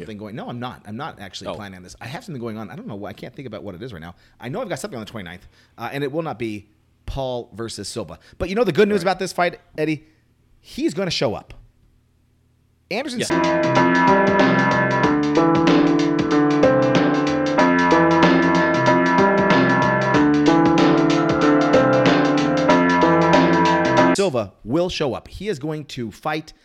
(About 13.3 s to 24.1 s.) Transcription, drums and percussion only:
13.31 closed hi-hat soft
13.44 closed hi-hat medium
13.63 closed hi-hat medium
13.75 closed hi-hat medium
13.95 closed hi-hat medium
14.08 kick medium
14.08 closed hi-hat medium
14.27 kick medium
14.27 closed hi-hat soft
14.39 snare loud
14.39 closed hi-hat medium
14.59 closed hi-hat medium
14.71 kick medium
14.71 closed hi-hat medium
14.91 closed hi-hat medium
15.03 kick loud
15.03 closed hi-hat medium
15.23 closed hi-hat medium
15.35 closed hi-hat medium
15.55 kick loud
15.55 closed hi-hat soft
15.67 snare loud
15.67 closed hi-hat loud
15.87 closed hi-hat soft
15.99 closed hi-hat medium
16.19 kick medium
16.19 closed hi-hat medium
16.31 closed hi-hat medium
16.50 closed hi-hat medium
16.63 kick medium
16.63 closed hi-hat medium
16.82 closed hi-hat soft
16.95 snare loud
16.95 closed hi-hat medium
17.14 closed hi-hat medium
17.27 closed hi-hat medium
17.46 closed hi-hat medium
17.59 closed hi-hat medium
17.79 closed hi-hat medium
17.91 closed hi-hat medium
18.11 closed hi-hat medium
18.23 snare loud
18.23 closed hi-hat loud
18.42 closed hi-hat medium
18.55 snare soft
18.55 closed hi-hat medium
18.74 closed hi-hat medium
18.86 closed hi-hat medium
19.06 closed hi-hat medium
19.18 kick medium
19.18 closed hi-hat medium
19.38 kick medium
19.38 closed hi-hat soft
19.50 snare loud
19.50 closed hi-hat medium
19.69 closed hi-hat medium
19.82 kick medium
19.82 closed hi-hat medium
20.01 closed hi-hat medium
20.14 kick loud
20.14 closed hi-hat medium
20.14 sleigh bells medium
20.34 closed hi-hat medium
20.46 closed hi-hat medium
20.46 sleigh bells medium
20.66 kick loud
20.66 closed hi-hat soft
20.78 snare loud
20.78 closed hi-hat loud
20.78 sleigh bells medium
20.97 closed hi-hat medium
21.10 closed hi-hat medium
21.10 sleigh bells medium
21.29 kick medium
21.29 closed hi-hat medium
21.41 closed hi-hat medium
21.41 sleigh bells medium
21.61 closed hi-hat medium
21.73 kick medium
21.73 closed hi-hat medium
21.73 sleigh bells medium
21.93 closed hi-hat medium
22.05 snare loud
22.05 closed hi-hat medium
22.05 sleigh bells medium
22.25 closed hi-hat medium
22.37 closed hi-hat medium
22.37 sleigh bells medium
22.57 closed hi-hat medium
22.69 closed hi-hat medium
22.69 sleigh bells medium
22.89 closed hi-hat medium
23.01 closed hi-hat medium
23.01 sleigh bells medium
23.21 closed hi-hat soft
23.33 snare loud
23.33 closed hi-hat loud
23.33 sleigh bells medium
23.53 closed hi-hat medium
23.65 closed hi-hat medium
23.65 sleigh bells medium
23.85 closed hi-hat medium
23.97 closed hi-hat medium
23.97 sleigh bells medium

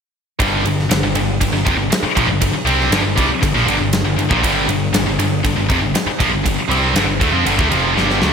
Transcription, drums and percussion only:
0.40 kick loud
0.40 ride loud
0.66 ride medium
0.79 snare soft
0.91 snare loud
0.91 ride loud
1.15 ride medium
1.41 kick medium
1.41 ride loud
1.55 snare soft
1.67 kick loud
1.67 ride medium
1.92 snare loud
1.92 ride loud
2.17 kick loud
2.17 ride medium
2.42 kick medium
2.42 ride loud
2.67 ride medium
2.81 snare soft
2.92 snare loud
2.92 ride loud
3.18 kick loud
3.18 ride medium
3.43 kick medium
3.43 ride medium
3.57 snare soft
3.68 ride medium
3.93 snare loud
3.93 ride medium
4.19 ride medium
4.31 kick loud
4.44 kick medium
4.44 ride medium
4.69 ride medium
4.94 snare loud
4.94 ride loud
5.20 ride medium
5.45 kick medium
5.45 ride medium
5.70 kick loud
5.70 ride medium
5.95 snare loud
5.95 ride loud
6.20 kick loud
6.20 ride medium
6.46 kick medium
6.46 ride loud
6.71 ride medium
6.96 snare loud
6.96 ride loud
7.21 kick loud
7.21 ride medium
7.46 ride medium
7.59 kick loud
7.72 ride medium
7.97 snare medium
8.10 snare medium
8.22 snare loud

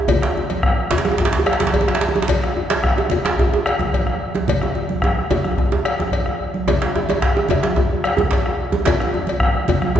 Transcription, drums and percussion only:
0.08 bombo low medium
0.08 cowbell medium
0.08 low conga medium
0.08 djembe bass medium
0.22 bombo rim medium
0.22 djembe slap medium
0.22 high conga soft
0.37 djembe slap soft
0.37 djembe tone medium
0.50 cowbell soft
0.50 high conga medium
0.63 bombo rim medium
0.63 bombo low loud
0.63 high conga soft
0.79 djembe slap soft
0.91 cowbell soft
0.91 djembe slap medium
0.91 low conga medium
0.92 djembe slap medium
0.92 djembe bass medium
0.98 djembe slap medium
1.05 bombo rim medium
1.05 high conga medium
1.05 djembe bass medium
1.11 djembe tone medium
1.18 bombo rim soft
1.18 bombo low medium
1.18 djembe slap medium
1.18 djembe tone medium
1.25 djembe slap medium
1.33 djembe slap medium
1.40 djembe bass medium
1.46 bombo rim medium
1.46 cowbell soft
1.46 djembe tone medium
1.46 high conga soft
1.53 djembe slap medium
1.60 djembe slap medium
1.60 high conga medium
1.60 low conga soft
1.60 djembe bass medium
1.67 djembe slap medium
1.73 bombo low medium
1.73 cowbell soft
1.73 djembe bass medium
1.81 djembe tone medium
1.88 bombo rim medium
1.88 djembe slap medium
1.88 djembe tone medium
1.95 djembe slap medium
2.01 djembe slap medium
2.01 djembe slap soft
2.09 djembe bass medium
2.15 djembe slap soft
2.15 high conga soft
2.15 djembe tone medium
2.22 djembe slap medium
2.28 bombo low medium
2.28 cowbell medium
2.28 low conga medium
2.28 djembe bass medium
2.42 bombo rim medium
2.42 djembe slap medium
2.42 high conga soft
2.56 bombo rim soft
2.56 djembe slap soft
2.56 djembe tone medium
2.70 cowbell medium
2.70 djembe slap loud
2.70 high conga medium
2.83 bombo rim medium
2.83 bombo low medium
2.83 djembe tone medium
2.83 high conga soft
2.97 djembe slap soft
2.97 high conga soft
2.97 djembe tone medium
3.10 cowbell soft
3.10 low conga medium
3.10 djembe bass medium
3.25 bombo rim medium
3.25 djembe slap loud
3.25 high conga medium
3.39 bombo rim soft
3.39 bombo low medium
3.39 djembe tone medium
3.54 djembe tone medium
3.66 bombo rim medium
3.66 cowbell soft
3.66 high conga soft
3.79 djembe slap soft
3.79 high conga medium
3.79 low conga soft
3.79 djembe bass medium
3.93 bombo low medium
3.93 cowbell medium
4.07 bombo rim medium
4.07 djembe tone soft
4.22 djembe slap soft
4.35 djembe slap soft
4.35 high conga medium
4.35 djembe tone medium
4.48 bombo rim soft
4.48 bombo low medium
4.48 cowbell medium
4.48 djembe slap soft
4.48 high conga soft
4.48 low conga medium
4.48 djembe bass medium
4.62 bombo rim medium
4.62 djembe slap soft
4.62 djembe tone medium
4.75 djembe tone medium
4.75 high conga soft
4.89 high conga medium
5.02 bombo rim medium
5.02 bombo low medium
5.02 djembe slap soft
5.02 djembe tone medium
5.17 high conga soft
5.30 cowbell soft
5.30 djembe slap medium
5.30 high conga soft
5.30 djembe tone medium
5.30 low conga medium
5.30 djembe bass medium
5.44 bombo rim medium
5.44 high conga medium
5.57 bombo low medium
5.57 high conga soft
5.57 djembe tone medium
5.72 djembe slap soft
5.72 djembe tone loud
5.85 bombo rim medium
5.85 cowbell medium
5.99 djembe slap soft
5.99 high conga soft
5.99 djembe tone medium
5.99 djembe bass soft
6.12 bombo rim soft
6.12 bombo low medium
6.12 cowbell medium
6.12 high conga soft
6.26 bombo rim medium
6.26 djembe tone soft
6.54 djembe slap soft
6.54 high conga medium
6.67 bombo low medium
6.67 cowbell medium
6.67 djembe tone loud
6.67 low conga medium
6.67 djembe bass medium
6.82 bombo rim medium
6.82 djembe slap medium
6.82 high conga soft
6.95 bombo rim soft
6.95 djembe slap soft
6.95 djembe tone medium
7.09 cowbell soft
7.09 high conga soft
7.09 djembe tone medium
7.22 bombo rim medium
7.22 bombo low medium
7.22 djembe slap medium
7.22 high conga soft
7.36 djembe slap soft
7.36 high conga soft
7.36 djembe tone medium
7.49 cowbell soft
7.49 djembe slap medium
7.49 djembe tone medium
7.49 low conga medium
7.49 djembe bass medium
7.63 bombo rim medium
7.63 djembe slap medium
7.63 high conga soft
7.76 bombo rim soft
7.76 bombo low medium
7.76 djembe tone medium
8.04 bombo rim medium
8.04 cowbell soft
8.04 high conga soft
8.17 djembe slap medium
8.17 high conga medium
8.17 djembe bass medium
8.17 low conga medium
8.19 djembe bass medium
8.31 bombo low medium
8.31 cowbell soft
8.31 djembe slap medium
8.46 bombo rim medium
8.46 djembe tone medium
8.61 djembe slap soft
8.72 high conga medium
8.72 djembe bass medium
8.85 bombo low medium
8.85 cowbell medium
8.85 djembe slap medium
8.85 low conga medium
8.85 djembe bass medium
9.00 bombo rim medium
9.00 djembe slap medium
9.00 high conga soft
9.14 bombo rim soft
9.14 djembe slap soft
9.14 djembe tone medium
9.27 cowbell soft
9.27 high conga medium
9.40 bombo rim medium
9.40 bombo low medium
9.40 high conga soft
9.55 djembe slap soft
9.55 high conga soft
9.68 cowbell soft
9.68 djembe slap medium
9.68 low conga medium
9.68 djembe bass medium
9.82 bombo rim medium
9.82 high conga medium
9.95 bombo rim soft
9.95 bombo low medium
9.95 djembe tone medium

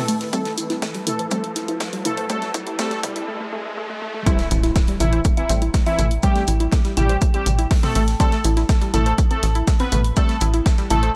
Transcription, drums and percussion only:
0.08 open hi-hat loud
0.08 shaker medium
0.21 snare soft
0.21 closed hi-hat soft
0.33 kick loud
0.33 closed hi-hat medium
0.33 shaker medium
0.45 snare medium
0.45 closed hi-hat soft
0.58 open hi-hat loud
0.58 shaker medium
0.70 snare soft
0.70 closed hi-hat soft
0.82 kick loud
0.82 snare loud
0.82 closed hi-hat medium
0.82 shaker medium
0.94 closed hi-hat soft
1.07 mid tom medium
1.07 open hi-hat loud
1.07 shaker medium
1.19 closed hi-hat soft
1.31 kick loud
1.31 closed hi-hat medium
1.31 shaker medium
1.44 closed hi-hat soft
1.56 snare soft
1.56 open hi-hat loud
1.56 shaker medium
1.68 closed hi-hat soft
1.80 kick loud
1.80 snare loud
1.80 closed hi-hat medium
1.80 shaker medium
1.93 closed hi-hat soft
2.05 mid tom medium
2.05 open hi-hat loud
2.05 shaker medium
2.17 closed hi-hat soft
2.29 kick loud
2.29 closed hi-hat medium
2.29 shaker medium
2.42 snare soft
2.42 closed hi-hat soft
2.54 kick loud
2.54 open hi-hat loud
2.54 shaker medium
2.67 closed hi-hat soft
2.79 kick loud
2.79 snare loud
2.79 closed hi-hat medium
2.79 shaker medium
2.91 snare soft
2.91 closed hi-hat soft
3.03 kick loud
3.03 mid tom medium
3.03 open hi-hat loud
3.03 shaker medium
3.16 open hi-hat medium
4.26 kick loud
4.26 closed hi-hat medium
4.26 shaker medium
4.38 snare medium
4.38 closed hi-hat soft
4.51 open hi-hat loud
4.51 shaker medium
4.63 snare soft
4.63 closed hi-hat soft
4.76 kick loud
4.76 snare loud
4.76 closed hi-hat medium
4.76 shaker medium
4.87 closed hi-hat soft
5.00 mid tom medium
5.00 open hi-hat loud
5.00 shaker medium
5.13 closed hi-hat soft
5.25 kick loud
5.25 closed hi-hat medium
5.25 shaker medium
5.37 closed hi-hat soft
5.49 snare soft
5.49 open hi-hat loud
5.49 shaker medium
5.62 closed hi-hat medium
5.74 kick loud
5.74 snare loud
5.74 closed hi-hat medium
5.74 shaker medium
5.86 closed hi-hat soft
5.99 mid tom medium
5.99 open hi-hat loud
5.99 shaker medium
6.11 closed hi-hat soft
6.23 kick loud
6.23 closed hi-hat medium
6.23 shaker medium
6.36 snare soft
6.36 closed hi-hat soft
6.47 open hi-hat loud
6.47 shaker medium
6.60 closed hi-hat medium
6.72 kick loud
6.72 snare loud
6.72 closed hi-hat medium
6.72 shaker medium
6.85 snare soft
6.85 closed hi-hat soft
6.97 mid tom medium
6.97 open hi-hat loud
6.97 shaker medium
7.09 closed hi-hat soft
7.21 kick loud
7.21 closed hi-hat medium
7.21 shaker medium
7.34 closed hi-hat soft
7.46 mid tom medium
7.46 open hi-hat loud
7.46 shaker medium
7.59 closed hi-hat soft
7.71 kick loud
7.71 snare loud
7.71 closed hi-hat medium
7.71 open hi-hat medium
7.83 snare medium
7.83 closed hi-hat soft
7.83 mid tom medium
7.95 open hi-hat loud
7.95 shaker medium
8.08 snare soft
8.08 closed hi-hat soft
8.20 kick loud
8.20 closed hi-hat medium
8.20 shaker loud
8.32 snare soft
8.32 closed hi-hat soft
8.44 open hi-hat loud
8.44 shaker medium
8.57 snare soft
8.57 closed hi-hat soft
8.69 kick loud
8.69 snare loud
8.69 closed hi-hat medium
8.69 shaker loud
8.82 closed hi-hat soft
8.94 mid tom medium
8.94 open hi-hat loud
8.94 shaker medium
9.06 closed hi-hat soft
9.18 kick loud
9.18 closed hi-hat medium
9.18 shaker medium
9.31 closed hi-hat soft
9.43 snare soft
9.43 open hi-hat loud
9.43 shaker medium
9.55 closed hi-hat soft
9.67 kick loud
9.67 snare loud
9.67 closed hi-hat medium
9.67 shaker loud
9.79 closed hi-hat soft
9.92 mid tom medium
9.92 open hi-hat loud
9.92 shaker medium
10.04 closed hi-hat soft
10.16 kick loud
10.16 closed hi-hat medium
10.16 shaker medium
10.29 snare soft
10.29 closed hi-hat soft
10.41 open hi-hat loud
10.41 shaker medium
10.54 closed hi-hat soft
10.66 kick loud
10.66 snare loud
10.66 closed hi-hat medium
10.66 shaker medium
10.78 snare soft
10.78 closed hi-hat soft
10.90 mid tom medium
10.90 open hi-hat loud
10.90 shaker medium
11.03 closed hi-hat soft

